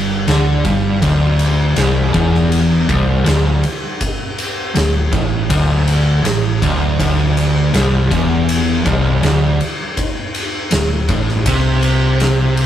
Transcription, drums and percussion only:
0.28 snare loud
0.28 ride medium
0.65 kick loud
0.65 ride medium
1.02 kick loud
1.02 ride medium
1.39 ride medium
1.76 snare loud
1.76 ride medium
2.14 kick loud
2.14 ride medium
2.34 snare soft
2.52 ride medium
2.89 kick loud
2.89 ride medium
3.26 snare loud
3.26 ride medium
3.63 ride medium
4.01 kick medium
4.01 ride medium
4.39 ride medium
4.76 snare loud
4.76 ride loud
5.13 kick loud
5.13 ride medium
5.50 kick loud
5.50 ride loud
5.88 ride medium
6.25 snare loud
6.25 ride medium
6.62 kick loud
6.62 ride medium
7.00 kick medium
7.00 ride medium
7.37 ride medium
7.74 snare loud
7.74 ride medium
8.11 kick loud
8.11 ride medium
8.49 ride loud
8.86 kick loud
8.86 ride medium
9.23 snare loud
9.23 ride medium
9.61 ride medium
9.97 kick medium
9.97 ride medium
10.35 ride medium
10.71 snare loud
10.71 ride loud
11.09 kick medium
11.09 ride medium
11.29 snare soft
11.46 kick loud
11.46 ride loud
11.83 ride medium
12.20 snare medium
12.20 ride medium
12.57 ride medium

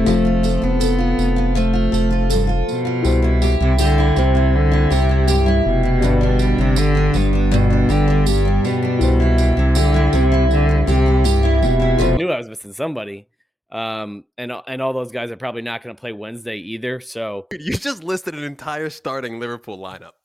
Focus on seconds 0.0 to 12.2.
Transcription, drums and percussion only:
0.06 tambourine soft
0.44 tambourine medium
0.81 tambourine medium
1.19 tambourine soft
1.56 tambourine soft
1.94 tambourine soft
2.30 tambourine medium
2.69 tambourine soft
3.05 tambourine soft
3.42 tambourine medium
3.79 tambourine medium
4.16 tambourine soft
4.92 tambourine soft
5.28 tambourine medium
6.03 tambourine soft
6.39 tambourine medium
6.76 tambourine medium
7.14 tambourine soft
7.52 tambourine soft
7.90 tambourine soft
8.27 tambourine medium
8.65 tambourine soft
9.01 tambourine soft
9.38 tambourine soft
9.75 tambourine medium
10.13 tambourine soft
10.51 tambourine soft
10.88 tambourine soft
11.25 tambourine medium
11.63 tambourine soft
11.99 tambourine soft

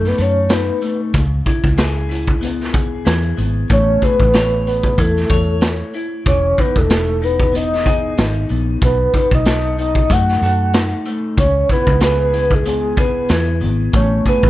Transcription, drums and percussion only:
0.04 snare soft
0.18 closed hi-hat medium
0.49 snare loud
0.49 closed hi-hat medium
0.82 closed hi-hat medium
1.14 kick loud
1.14 closed hi-hat medium
1.46 kick medium
1.46 closed hi-hat medium
1.64 kick loud
1.78 snare loud
1.78 closed hi-hat medium
2.11 closed hi-hat medium
2.28 kick medium
2.43 closed hi-hat medium
2.60 snare soft
2.74 kick medium
2.74 closed hi-hat medium
3.06 snare loud
3.06 closed hi-hat medium
3.38 closed hi-hat medium
3.70 kick medium
3.70 closed hi-hat medium
4.02 kick medium
4.02 closed hi-hat medium
4.20 kick medium
4.34 snare loud
4.34 closed hi-hat medium
4.67 closed hi-hat medium
4.83 kick medium
4.98 kick medium
4.98 closed hi-hat medium
5.16 snare soft
5.30 kick medium
5.30 closed hi-hat medium
5.61 snare loud
5.61 closed hi-hat medium
5.94 closed hi-hat medium
6.26 kick loud
6.26 closed hi-hat medium
6.58 kick medium
6.58 closed hi-hat medium
6.76 kick medium
6.90 snare loud
6.90 closed hi-hat medium
7.23 closed hi-hat medium
7.40 kick medium
7.55 closed hi-hat medium
7.73 snare soft
7.86 kick medium
7.86 closed hi-hat medium
8.18 snare loud
8.18 closed hi-hat medium
8.49 closed hi-hat medium
8.82 kick loud
8.82 closed hi-hat medium
9.14 kick medium
9.14 closed hi-hat medium
9.31 kick medium
9.46 snare loud
9.46 closed hi-hat medium
9.78 closed hi-hat medium
9.95 kick medium
10.10 kick loud
10.10 closed hi-hat medium
10.28 snare soft
10.42 closed hi-hat medium
10.74 snare loud
10.74 closed hi-hat medium
11.06 closed hi-hat medium
11.38 kick loud
11.38 closed hi-hat medium
11.69 kick medium
11.69 closed hi-hat medium
11.87 kick medium
12.00 snare loud
12.00 closed hi-hat loud
12.34 closed hi-hat medium
12.51 kick medium
12.66 closed hi-hat medium
12.97 kick medium
12.97 closed hi-hat medium
13.29 snare loud
13.29 closed hi-hat medium
13.61 closed hi-hat medium
13.93 kick loud
13.93 closed hi-hat medium
14.26 kick medium
14.26 closed hi-hat medium
14.43 kick medium

